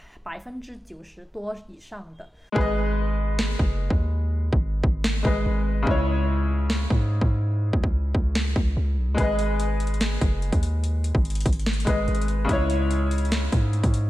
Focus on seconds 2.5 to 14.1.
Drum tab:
HH |------------------------------------------------------------------------------------------------|------------------------------------------------------------------------------------------------|------------------------------------------------------------------------------------------------|------------------------------------------------------------------------------------------------|
SD |------------------------------------------------o-----------------------------------------------|------------------------------------------------o-----------------------------------------------|------------------------------------------------o-----------------------------------------------|------------------------------------------------o-----------------------------------------------|
BD |o-----------------------------------------------------------o-----------------o-----------------|------------------o-----------------o-----------------------o-----------------------------------|o-----------------------------------------------------------o-----------------o-----------------|------------o-----o-----------------o-----------------------o-----------------------------------|

HH |x-----------x-----------x-----------x---x---x---x-----------x-----------x-----x-----x-----------|x-----------x-----------x--x--x--x--x---x---x---x---x---x---x-----------x---x---x---x-----------|x-----------x-----------x-----------x---x---x---x-----------x-----------x-----x-----x-----------|
SD |------------------------------------------------o-----------------------------------------------|------------------------------------------------o-----------------------------------------------|------------------------------------------------o-----------------------------------------------|
BD |o-----------------------------------------------------------o-----------------o-----------------|------------------o-----------------o-----------------------o-----------------------------------|o-----------------------------------------------------------o-----------------o-----------------|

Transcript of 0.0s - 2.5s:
百分之九十多以上的，